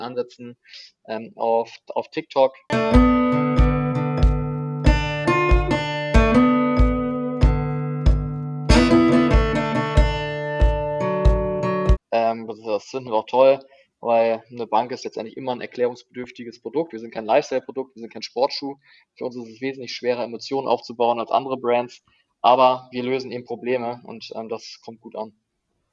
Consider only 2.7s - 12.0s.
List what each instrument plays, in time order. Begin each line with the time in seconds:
Already playing: steel-string acoustic guitar G2 D4
2.72 steel-string acoustic guitar A3
2.91 steel-string acoustic guitar G2 B3, kick
3.32 steel-string acoustic guitar D3
3.56 steel-string acoustic guitar G2 D3, kick
3.95 steel-string acoustic guitar D3
4.17 steel-string acoustic guitar G2
4.23 kick
4.84 steel-string acoustic guitar G2 D4, kick
5.27 steel-string acoustic guitar F4
5.49 steel-string acoustic guitar G2, kick
5.71 steel-string acoustic guitar D4
6.14 steel-string acoustic guitar G2 A3, kick
6.34 steel-string acoustic guitar B3
6.77 steel-string acoustic guitar G2, kick
7.41 steel-string acoustic guitar G2 D3, kick
8.06 steel-string acoustic guitar G2, kick
8.69 steel-string acoustic guitar G2 B3 E4, kick
8.91 steel-string acoustic guitar B3 E4
9.08 steel-string acoustic guitar D3 B3
9.13 steel-string acoustic guitar E4
9.30 steel-string acoustic guitar G2 A3 D4, kick
9.55 steel-string acoustic guitar A3 D4
9.75 steel-string acoustic guitar A3 D4
9.95 steel-string acoustic guitar D2 D4, kick
10.60 steel-string acoustic guitar D2, kick
11.00 steel-string acoustic guitar F#3
11.25 steel-string acoustic guitar D2, kick
11.63 steel-string acoustic guitar F#3
11.86 steel-string acoustic guitar D2, kick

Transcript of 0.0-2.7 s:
Ansätzen ähm, auf, auf TikTok.